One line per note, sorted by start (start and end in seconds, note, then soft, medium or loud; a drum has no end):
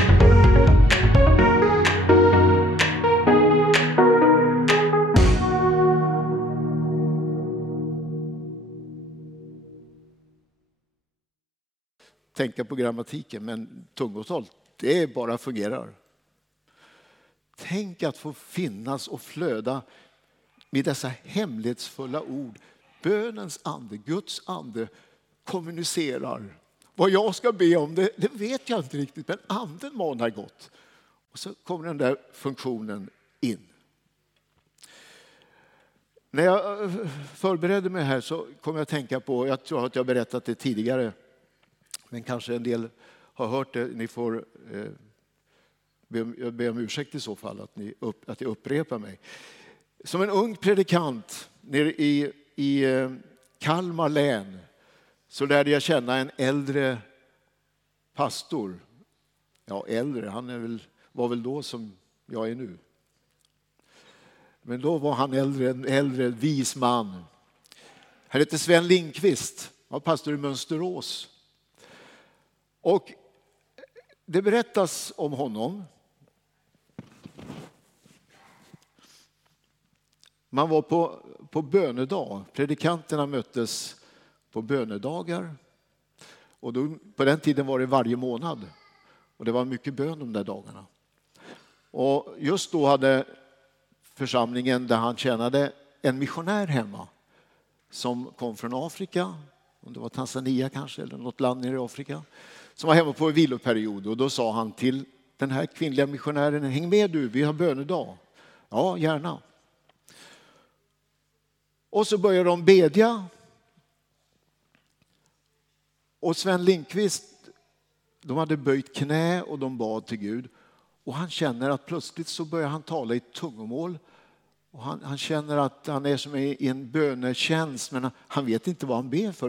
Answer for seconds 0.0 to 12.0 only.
0.00 1.36 A#2 medium
0.00 1.36 G#3 medium
0.00 3.23 F#4 medium
0.09 0.17 F#1 loud
0.20 0.44 F#2 loud
0.20 0.31 A#3 medium
0.20 0.29 C#4 medium
0.20 0.31 F#4 medium
0.20 0.31 G#4 medium
0.20 0.65 A#4 medium
0.20 kick medium
0.32 0.41 A#3 medium
0.44 0.87 A#3 medium
0.44 0.87 F#4 medium
0.44 0.87 G#4 medium
0.44 muted clean electric guitar stroke soft
0.44 kick medium
0.56 0.65 C#4 medium
0.67 0.83 F#1 medium
0.67 0.77 D#4 medium
0.67 kick medium
0.91 muted clean electric guitar stroke soft
0.91 clap loud
1.03 1.11 G#1 medium
1.15 1.23 E1 loud
1.15 1.24 C#4 medium
1.15 1.24 C#5 medium
1.15 kick medium
1.27 1.35 F1 medium
1.27 1.36 D#4 medium
1.38 1.71 F#2 medium
1.38 3.25 F#2 medium
1.38 5.12 D#3 medium
1.38 3.25 A#3 medium
1.38 1.71 A#3 medium
1.38 1.71 D#4 medium
1.38 1.71 F#4 medium
1.38 1.57 A#4 loud
1.62 1.81 G#4 medium
1.86 clap loud
2.09 2.20 F#2 medium
2.09 2.20 A#3 medium
2.09 2.20 D#4 medium
2.09 2.20 F#4 medium
2.09 2.53 A#4 medium
2.32 2.76 F#2 medium
2.32 2.76 A#3 medium
2.32 2.76 D#4 medium
2.32 2.76 F#4 medium
2.80 clap loud
3.04 3.13 A#4 medium
3.27 3.60 B3 medium
3.27 5.14 B3 medium
3.27 3.60 D#4 medium
3.27 3.46 G#4 medium
3.27 5.14 G#4 medium
3.27 3.60 G#4 medium
3.51 3.70 G#4 medium
3.75 clap loud
3.98 4.09 B3 medium
3.98 4.09 D#4 medium
3.98 4.09 F#4 medium
3.98 4.42 A#4 medium
4.21 4.65 B3 medium
4.21 4.65 D#4 medium
4.21 4.65 B4 medium
4.69 4.78 G#4 medium
4.69 clap loud
4.93 5.02 G#4 medium
5.14 9.70 D#3 medium
5.14 9.82 A#3 medium
5.14 9.70 A#3 medium
5.14 9.84 D#4 medium
5.14 9.70 F#4 medium
5.14 6.54 F#4 medium
5.14 kick loud
5.14 snare medium
5.14 crash medium
5.18 9.86 F#4 medium